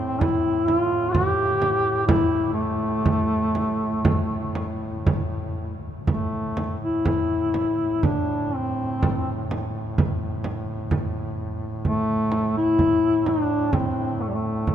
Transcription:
Already playing: A2 C4
0.21 E4, frame drum
0.67 F4, frame drum
1.12 G4, frame drum
1.62 frame drum
2.06 E4, frame drum
2.53 A3
3.06 frame drum
3.55 frame drum
4.05 frame drum
4.55 frame drum
5.07 frame drum
6.07 A2 A3, frame drum
6.57 frame drum
6.84 E4
7.05 frame drum
7.54 frame drum
8.03 D4, frame drum
8.54 C4
9.03 frame drum
9.51 frame drum
9.98 frame drum
10.44 frame drum
10.91 frame drum
11.85 A3, frame drum
12.32 frame drum
12.57 E4
12.79 frame drum
13.26 D4, frame drum
13.73 C4, frame drum
14.21 A3
14.28 G3
14.35 A3
14.67 frame drum

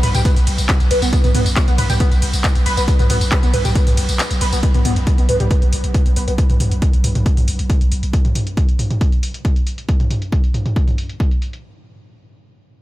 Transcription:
0.03 B1 B4, mid tom, open hi-hat, ride
0.15 B1 G4, closed hi-hat, mid tom, tambourine
0.25 B3, kick, closed hi-hat, ride, tambourine
0.36 B1, open hi-hat, tambourine
0.47 B1, open hi-hat, ride
0.58 B1, closed hi-hat, tambourine
0.69 kick, clap, closed hi-hat, ride, tambourine
0.80 B1, closed hi-hat, tambourine
0.91 B1 B4, open hi-hat, ride
1.02 B1 B3, closed hi-hat, tambourine
1.13 B3, kick, closed hi-hat, ride, tambourine
1.24 B1 B3, closed hi-hat, mid tom, tambourine
1.35 B1 B3, mid tom, open hi-hat, ride
1.46 B1, closed hi-hat, tambourine
1.56 kick, clap, closed hi-hat, tambourine
1.68 B1 B3, closed hi-hat, tambourine
1.78 B1 B4, mid tom, open hi-hat, ride
1.90 B1 G4, closed hi-hat, mid tom, tambourine
2.00 B3, kick, closed hi-hat, ride, tambourine
2.12 B1, closed hi-hat, tambourine
2.22 B1, open hi-hat, ride
2.33 B1, closed hi-hat, tambourine
2.44 kick, clap, closed hi-hat, ride, tambourine
2.55 B1, closed hi-hat, tambourine
2.66 B1 B4, open hi-hat, ride
2.77 B1 B3, closed hi-hat, tambourine
2.88 B3, kick, closed hi-hat, ride, tambourine
2.99 B1 B3, closed hi-hat, mid tom, tambourine
3.10 B1 B3, mid tom, open hi-hat, ride
3.21 B1, closed hi-hat, tambourine
3.32 kick, clap, closed hi-hat, ride
3.43 B1 B3, closed hi-hat, tambourine
3.54 B1 B4, mid tom, open hi-hat, ride
3.65 B1 G4, closed hi-hat, mid tom, tambourine
3.75 B3, kick, closed hi-hat, ride, tambourine
3.87 B1, mid tom, open hi-hat, tambourine
3.97 B1, open hi-hat, ride
4.09 B1, closed hi-hat, tambourine
4.19 clap, closed hi-hat, ride, tambourine
4.31 B1, closed hi-hat, tambourine
4.41 B1 B4, open hi-hat, ride
4.53 B1 B3, closed hi-hat, tambourine
4.63 B3, kick, closed hi-hat
4.74 B1 B3, closed hi-hat, mid tom
4.85 B1 B3, mid tom, open hi-hat
4.96 B1, closed hi-hat
5.07 kick, closed hi-hat
5.18 B1 B3, closed hi-hat
5.29 B1 B4, mid tom, open hi-hat
5.40 B1 G4, closed hi-hat, mid tom
5.51 B3, kick, closed hi-hat
5.62 B1, closed hi-hat
5.73 B1, open hi-hat
5.84 B1, closed hi-hat
5.94 kick, closed hi-hat
6.06 B1, closed hi-hat
6.16 B1 B4, open hi-hat
6.28 B1 B3, closed hi-hat
6.38 kick, closed hi-hat
6.50 B1, closed hi-hat, mid tom
6.60 B1, mid tom, open hi-hat
6.71 B1, closed hi-hat
6.82 kick, closed hi-hat
6.93 B1, closed hi-hat
7.04 B1, mid tom, open hi-hat
7.15 B1, closed hi-hat, mid tom
7.26 kick, closed hi-hat
7.37 B1, mid tom, open hi-hat
7.48 B1, open hi-hat
7.59 B1, closed hi-hat
7.70 kick, closed hi-hat
7.81 B1, closed hi-hat
7.92 B1, open hi-hat
8.03 B1, closed hi-hat
8.13 kick, closed hi-hat
8.25 closed hi-hat, mid tom
8.35 mid tom, open hi-hat
8.47 closed hi-hat
8.57 kick, closed hi-hat
8.69 closed hi-hat
8.79 mid tom, open hi-hat
8.91 closed hi-hat, mid tom
9.01 kick, closed hi-hat
9.12 closed hi-hat
9.23 open hi-hat
9.34 closed hi-hat
9.45 kick, closed hi-hat
9.56 closed hi-hat
9.67 open hi-hat
9.78 closed hi-hat
9.89 kick, closed hi-hat
10.00 closed hi-hat, mid tom
10.11 mid tom, open hi-hat
10.22 closed hi-hat
10.32 kick, closed hi-hat
10.44 closed hi-hat
10.54 mid tom, open hi-hat
10.66 closed hi-hat, mid tom
10.76 kick, closed hi-hat
10.88 mid tom, open hi-hat
10.98 open hi-hat
11.09 closed hi-hat
11.20 kick, closed hi-hat
11.31 closed hi-hat
11.42 open hi-hat
11.53 closed hi-hat

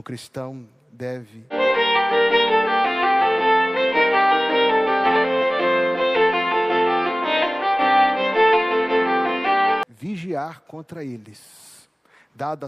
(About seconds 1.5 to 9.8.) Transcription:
Already playing: G2 G4
1.50 A#3 D4
1.56 C5
1.65 A#3 D4 G4
1.74 G2 G3 A#3 D4 G4 A#4
1.93 G4
2.09 G3 A#3 D4 G4 A#4
2.28 G3 A#3 D4 G4 A#4
2.49 A4
2.65 A#3 D4 G4
2.83 F3 A3 C4 F4
3.03 G4
3.19 F3 A3 C4 F4 A4
3.38 F3 A3 C4 F4 A4
3.74 A3 C4 F4 C5
3.93 D#3 G3 C4 D#4 A#4
4.13 G4
4.29 D#3 G3 C4 D#4 A#4
4.48 D#3 G3 C4 D#4 A#4
4.69 A4
4.85 G3 C4 D#4 G4
5.04 F3 A3 C4 F4 A4
5.16 D5
5.23 C5
5.41 F3 A3 C4 F4
5.52 D5
5.59 F3 A3 C4 F4 C5
5.95 A3 C4 F4 C5
6.14 G2 F3 A3 C4 F4 A4
6.32 F4
6.51 F3 A3 C4 F4 A4
6.70 F3 A3 C4 F4 A4
6.88 G4
7.05 A3 C4 F4
7.24 D#3 G3 C4 D4 D#4
7.42 F4
7.60 D#3 G3 C4 D4 G4
7.78 D#3 G3 C4 D4 G4
8.15 G3 C4 D4 C5
8.34 F3 A3 C4 F4 A4
8.53 F4
8.69 F3 A3 C4 F4 A4
8.89 F3 A3 C4 F4 A4
9.07 G4
9.25 A3 C4 F4
9.44 G3 A#3 D4 G4
9.65 G4 A4
9.80 G3

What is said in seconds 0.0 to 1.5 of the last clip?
cristão deve